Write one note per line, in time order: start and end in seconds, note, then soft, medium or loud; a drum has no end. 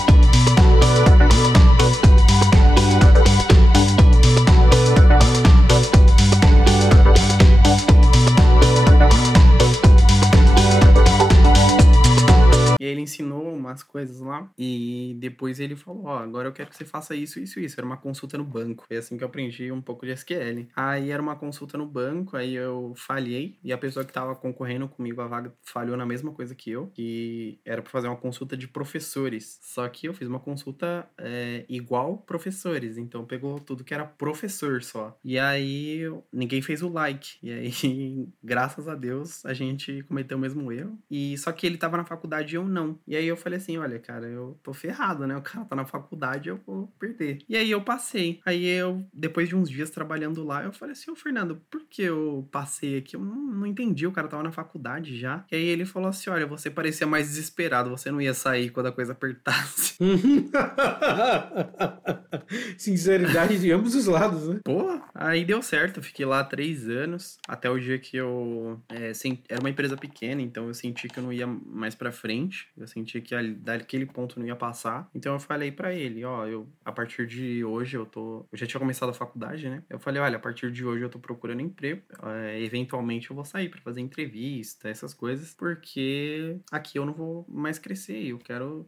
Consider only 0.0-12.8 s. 0.00 7.85 B5 medium
0.08 0.29 B1 medium
0.08 0.22 D4 loud
0.08 2.02 A4 medium
0.08 0.23 A4 loud
0.08 0.23 B4 loud
0.08 2.02 D5 medium
0.08 kick loud
0.08 closed hi-hat medium
0.23 closed hi-hat soft
0.33 0.53 B2 medium
0.33 muted clean electric guitar stroke soft
0.33 open hi-hat loud
0.47 muted clean electric guitar stroke medium
0.47 closed hi-hat medium
0.57 0.78 B1 medium
0.57 1.03 D4 loud
0.57 1.04 F#4 medium
0.57 1.04 A4 medium
0.57 1.04 B4 medium
0.57 1.04 F#5 loud
0.57 muted clean electric guitar stroke soft
0.57 kick loud
0.57 snare loud
0.57 closed hi-hat medium
0.71 muted clean electric guitar stroke soft
0.82 1.02 B2 loud
0.82 1.06 D4 medium
0.82 1.06 A4 medium
0.82 1.07 D5 loud
0.82 open hi-hat loud
0.96 closed hi-hat medium
1.06 1.32 B1 medium
1.06 1.14 D4 medium
1.06 1.14 F#4 medium
1.06 1.14 A4 medium
1.06 1.14 B4 medium
1.06 1.14 F#5 loud
1.06 kick loud
1.06 closed hi-hat medium
1.20 1.26 D4 medium
1.20 1.26 F#4 medium
1.20 1.26 A4 medium
1.20 1.26 B4 medium
1.20 1.26 F#5 loud
1.30 1.57 B2 medium
1.30 muted clean electric guitar stroke loud
1.30 open hi-hat loud
1.44 muted clean electric guitar stroke soft
1.44 closed hi-hat medium
1.55 1.75 B1 loud
1.55 1.69 D4 medium
1.55 1.69 A4 medium
1.55 1.69 D5 medium
1.55 kick loud
1.55 snare loud
1.55 closed hi-hat medium
1.79 1.91 B2 medium
1.79 1.87 D4 medium
1.79 1.87 F#4 medium
1.79 1.87 A4 medium
1.79 1.87 B4 medium
1.79 1.87 F#5 medium
1.79 muted clean electric guitar stroke soft
1.79 open hi-hat loud
1.93 closed hi-hat medium
2.03 2.24 G1 medium
2.03 3.97 G3 medium
2.03 2.17 F#4 loud
2.03 2.18 G4 medium
2.03 2.18 B4 loud
2.03 3.97 F#5 medium
2.03 kick loud
2.03 closed hi-hat medium
2.18 closed hi-hat soft
2.28 2.49 G2 medium
2.28 muted clean electric guitar stroke soft
2.28 open hi-hat loud
2.41 muted clean electric guitar stroke medium
2.41 closed hi-hat medium
2.52 2.73 G1 medium
2.52 2.99 G3 medium
2.52 2.99 D4 loud
2.52 2.99 A4 medium
2.52 2.99 B4 medium
2.52 2.99 F#5 loud
2.52 muted clean electric guitar stroke soft
2.52 kick loud
2.52 snare loud
2.52 closed hi-hat medium
2.66 muted clean electric guitar stroke soft
2.77 2.97 G2 loud
2.77 3.01 F#4 medium
2.77 3.01 G4 medium
2.77 3.02 B4 loud
2.77 open hi-hat loud
2.91 closed hi-hat medium
3.01 3.13 G1 loud
3.01 3.09 D4 medium
3.01 3.09 G4 medium
3.01 3.09 A4 medium
3.01 3.09 B4 medium
3.01 3.09 F#5 loud
3.01 kick loud
3.01 snare medium
3.01 closed hi-hat medium
3.15 3.21 D4 medium
3.15 3.21 G4 medium
3.15 3.21 A4 medium
3.15 3.21 B4 medium
3.15 3.21 F#5 medium
3.15 closed hi-hat soft
3.25 3.37 G2 medium
3.25 muted clean electric guitar stroke loud
3.25 open hi-hat loud
3.39 muted clean electric guitar stroke soft
3.39 muted fingered electric bass stroke soft
3.39 closed hi-hat soft
3.50 3.61 G1 medium
3.50 3.64 F#4 medium
3.50 3.64 G4 medium
3.50 3.64 A4 medium
3.50 kick loud
3.50 snare loud
3.50 closed hi-hat medium
3.74 3.95 G2 medium
3.74 3.82 D4 medium
3.74 3.82 G4 medium
3.74 3.82 A4 medium
3.74 3.82 B4 medium
3.74 3.82 F#5 medium
3.74 muted clean electric guitar stroke soft
3.74 open hi-hat loud
3.88 closed hi-hat soft
3.98 4.19 B1 medium
3.98 4.12 D4 loud
3.98 5.92 A4 medium
3.98 4.13 A4 medium
3.98 4.13 B4 loud
3.98 5.92 D5 medium
3.98 kick loud
3.98 closed hi-hat medium
4.13 closed hi-hat soft
4.23 4.44 B2 medium
4.23 muted clean electric guitar stroke soft
4.23 open hi-hat loud
4.37 muted clean electric guitar stroke medium
4.37 closed hi-hat medium
4.47 4.68 B1 medium
4.47 4.94 D4 loud
4.47 4.94 F#4 medium
4.47 4.94 A4 medium
4.47 4.94 B4 medium
4.47 4.94 F#5 loud
4.47 muted clean electric guitar stroke soft
4.47 kick loud
4.47 snare loud
4.47 closed hi-hat medium
4.61 muted clean electric guitar stroke soft
4.71 4.92 B2 loud
4.71 4.96 D4 medium
4.71 4.96 A4 medium
4.71 4.97 B4 loud
4.71 open hi-hat loud
4.86 closed hi-hat soft
4.96 5.22 B1 medium
4.96 5.04 D4 medium
4.96 5.04 F#4 medium
4.96 5.04 A4 medium
4.96 5.04 B4 medium
4.96 5.04 F#5 loud
4.96 kick loud
4.96 closed hi-hat medium
5.10 5.16 D4 medium
5.10 5.16 F#4 medium
5.10 5.16 A4 medium
5.10 5.16 B4 medium
5.10 5.16 F#5 loud
5.20 5.47 B2 medium
5.20 muted clean electric guitar stroke loud
5.20 open hi-hat loud
5.34 muted clean electric guitar stroke soft
5.34 closed hi-hat soft
5.45 5.66 B1 medium
5.45 5.59 D4 medium
5.45 5.59 A4 medium
5.45 5.59 D5 medium
5.45 kick loud
5.45 snare loud
5.45 closed hi-hat medium
5.69 5.81 B2 medium
5.69 5.77 D4 medium
5.69 5.77 F#4 medium
5.69 5.77 A4 medium
5.69 5.77 B4 medium
5.69 5.77 F#5 medium
5.69 muted clean electric guitar stroke soft
5.69 open hi-hat loud
5.83 closed hi-hat medium
5.93 6.14 G1 loud
5.93 7.87 G3 medium
5.93 6.08 F#4 loud
5.93 6.08 G4 medium
5.93 6.08 B4 loud
5.93 7.87 F#5 medium
5.93 kick loud
5.93 closed hi-hat medium
6.08 closed hi-hat soft
6.18 6.39 G2 medium
6.18 muted clean electric guitar stroke soft
6.18 open hi-hat loud
6.32 muted clean electric guitar stroke medium
6.32 closed hi-hat medium
6.42 6.63 G1 medium
6.42 6.89 G3 medium
6.42 6.89 D4 loud
6.42 6.89 A4 medium
6.42 6.89 B4 medium
6.42 6.89 F#5 loud
6.42 muted clean electric guitar stroke soft
6.42 kick loud
6.42 snare loud
6.42 closed hi-hat medium
6.56 muted clean electric guitar stroke soft
6.66 6.88 G2 loud
6.66 6.91 F#4 medium
6.66 6.91 G4 medium
6.66 6.92 A4 loud
6.66 open hi-hat loud
6.81 closed hi-hat medium
6.91 7.18 G1 loud
6.91 6.99 D4 medium
6.91 6.99 G4 medium
6.91 6.99 A4 medium
6.91 6.99 B4 medium
6.91 6.99 F#5 loud
6.91 kick loud
6.91 snare medium
6.91 closed hi-hat medium
7.05 7.11 D4 medium
7.05 7.11 G4 medium
7.05 7.11 A4 medium
7.05 7.11 B4 medium
7.05 7.11 F#5 loud
7.15 7.42 G2 medium
7.15 muted clean electric guitar stroke loud
7.15 open hi-hat loud
7.29 muted clean electric guitar stroke soft
7.29 closed hi-hat medium
7.40 7.61 G1 loud
7.40 7.54 F#4 medium
7.40 7.54 G4 medium
7.40 7.54 B4 medium
7.40 kick loud
7.40 snare loud
7.40 closed hi-hat medium
7.64 7.76 G2 medium
7.64 7.72 D4 medium
7.64 7.72 G4 medium
7.64 7.72 A4 medium
7.64 7.72 B4 medium
7.64 7.72 F#5 medium
7.64 muted clean electric guitar stroke soft
7.64 open hi-hat loud
7.78 closed hi-hat medium
7.88 8.10 B1 medium
7.88 8.03 D4 loud
7.88 8.03 A4 loud
7.88 9.82 A4 medium
7.88 8.03 B4 loud
7.88 9.82 D5 medium
7.88 9.82 B5 medium
7.88 kick loud
7.88 closed hi-hat medium
8.03 closed hi-hat soft
8.13 8.34 B2 medium
8.13 muted clean electric guitar stroke soft
8.13 open hi-hat loud
8.27 muted clean electric guitar stroke medium
8.27 closed hi-hat medium
8.37 8.58 B1 medium
8.37 8.84 D4 loud
8.37 8.84 F#4 medium
8.37 8.84 A4 medium
8.37 8.84 B4 medium
8.37 8.85 F#5 loud
8.37 muted clean electric guitar stroke soft
8.37 kick loud
8.37 snare loud
8.37 closed hi-hat medium
8.51 muted clean electric guitar stroke soft
8.62 8.83 B2 loud
8.62 8.86 D4 medium
8.62 8.87 A4 medium
8.62 8.87 B4 medium
8.62 open hi-hat loud
8.76 closed hi-hat medium
8.86 9.13 B1 medium
8.86 8.94 D4 medium
8.86 8.94 F#4 medium
8.86 8.94 A4 medium
8.86 8.94 B4 medium
8.86 8.94 F#5 medium
8.86 kick loud
8.86 closed hi-hat medium
9.00 9.06 D4 medium
9.00 9.06 F#4 medium
9.00 9.06 A4 medium
9.00 9.06 B4 medium
9.00 9.06 F#5 loud
9.10 9.37 B2 medium
9.10 muted clean electric guitar stroke loud
9.10 open hi-hat loud
9.24 muted clean electric guitar stroke soft
9.24 closed hi-hat medium
9.35 9.56 B1 loud
9.35 9.49 D4 medium
9.35 9.49 A4 medium
9.35 9.50 B4 medium
9.35 kick loud
9.35 snare loud
9.35 closed hi-hat medium
9.59 9.71 B2 medium
9.59 9.67 D4 medium
9.59 9.67 F#4 medium
9.59 9.67 A4 medium
9.59 9.67 B4 medium
9.59 9.68 F#5 medium
9.59 muted clean electric guitar stroke soft
9.59 open hi-hat loud
9.74 closed hi-hat medium
9.83 10.05 G1 medium
9.83 11.77 G3 medium
9.83 9.98 F#4 loud
9.83 9.98 G4 loud
9.83 9.98 B4 loud
9.83 11.77 F#5 medium
9.83 12.77 B5 medium
9.83 kick loud
9.83 closed hi-hat medium
9.98 closed hi-hat soft
10.08 10.29 G2 medium
10.08 muted clean electric guitar stroke soft
10.08 open hi-hat loud
10.22 muted clean electric guitar stroke medium
10.22 closed hi-hat medium
10.33 10.53 G1 medium
10.33 10.79 G3 medium
10.33 10.79 D4 loud
10.33 10.79 A4 medium
10.33 10.79 B4 medium
10.33 10.79 F#5 loud
10.33 muted clean electric guitar stroke soft
10.33 kick loud
10.33 snare loud
10.33 closed hi-hat medium
10.46 muted clean electric guitar stroke soft
10.46 closed hi-hat soft
10.57 10.78 G2 loud
10.57 10.82 F#4 medium
10.57 10.82 G4 medium
10.57 10.82 B4 loud
10.57 open hi-hat loud
10.71 closed hi-hat medium
10.81 11.08 G1 medium
10.81 10.89 D4 medium
10.81 10.89 G4 medium
10.81 10.89 A4 medium
10.81 10.89 B4 medium
10.81 10.89 F#5 loud
10.81 kick loud
10.81 snare medium
10.81 closed hi-hat medium
10.95 11.01 D4 medium
10.95 11.01 G4 medium
10.95 11.01 A4 medium
10.95 11.01 B4 medium
10.95 11.02 F#5 loud
10.95 closed hi-hat soft
11.06 11.27 G2 loud
11.06 muted clean electric guitar stroke loud
11.06 open hi-hat loud
11.20 11.29 D4 medium
11.20 11.29 G4 medium
11.20 11.29 A4 medium
11.20 11.29 B4 medium
11.20 11.29 F#5 medium
11.20 muted clean electric guitar stroke soft
11.20 closed hi-hat medium
11.30 11.51 G1 medium
11.30 11.44 F#4 medium
11.30 11.44 G4 medium
11.30 11.45 A4 medium
11.30 kick loud
11.30 snare loud
11.30 closed hi-hat medium
11.44 11.78 G3 medium
11.44 11.78 D4 loud
11.44 11.78 A4 medium
11.44 11.78 B4 medium
11.44 11.78 F#5 loud
11.44 closed hi-hat soft
11.55 11.66 G2 loud
11.55 muted clean electric guitar stroke soft
11.55 open hi-hat loud
11.69 closed hi-hat medium
11.79 12.00 B1 medium
11.79 11.93 D4 loud
11.79 12.77 A4 medium
11.79 11.93 A4 loud
11.79 11.93 B4 loud
11.79 12.77 D5 medium
11.79 kick loud
11.79 closed hi-hat medium
11.79 shaker soft
11.93 closed hi-hat soft
12.03 12.24 B2 medium
12.03 muted clean electric guitar stroke soft
12.03 open hi-hat loud
12.03 shaker medium
12.17 muted clean electric guitar stroke medium
12.17 closed hi-hat medium
12.17 shaker soft
12.28 12.49 B1 medium
12.28 12.74 D4 loud
12.28 12.74 F#4 medium
12.28 12.74 A4 medium
12.28 12.75 B4 medium
12.28 12.75 F#5 loud
12.28 muted clean electric guitar stroke soft
12.28 kick loud
12.28 snare loud
12.28 closed hi-hat medium
12.28 shaker soft
12.42 muted clean electric guitar stroke soft
12.52 12.73 B2 loud
12.52 12.77 D4 medium
12.52 12.77 A4 medium
12.52 12.77 D5 medium
12.52 open hi-hat loud
12.52 shaker medium
12.66 closed hi-hat medium
12.66 shaker soft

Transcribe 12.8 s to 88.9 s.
E aí ele ensinou umas coisas lá. E depois ele falou: Ó, oh, agora eu quero que você faça isso, isso, isso. Era uma consulta no banco. Foi assim que eu aprendi um pouco de SQL. Aí era uma consulta no banco, aí eu falhei, e a pessoa que estava concorrendo comigo a vaga falhou na mesma coisa que eu, que era para fazer uma consulta de professores. Só que eu fiz uma consulta é, igual professores, então pegou tudo que era professor só. E aí ninguém fez o like. E aí, graças a Deus, a gente cometeu o mesmo erro. E só que ele tava na faculdade e eu não. E aí eu falei assim: olha, cara, eu tô ferrado, né? O cara tá na faculdade, eu vou perder. E aí eu passei. Aí eu, depois de uns dias trabalhando lá, eu falei assim, ô Fernando, por que eu passei aqui? Eu não, não entendi, o cara tava na faculdade já. E aí ele falou assim: olha, você parecia mais desesperado, você não ia sair quando a coisa apertasse. Sinceridade de ambos os lados, né? Pô, aí deu certo, eu fiquei lá três anos, até o dia que eu. É, era uma empresa pequena, então eu senti que eu não ia mais pra frente, eu senti que daquele ponto não ia passar. Então eu falei para ele: ó, eu, a partir de hoje eu tô. Eu já tinha começado a faculdade, né? Eu falei: olha, a partir de hoje eu tô procurando emprego, é, eventualmente eu vou sair para fazer entrevista, essas coisas, porque aqui eu não vou mais crescer, eu quero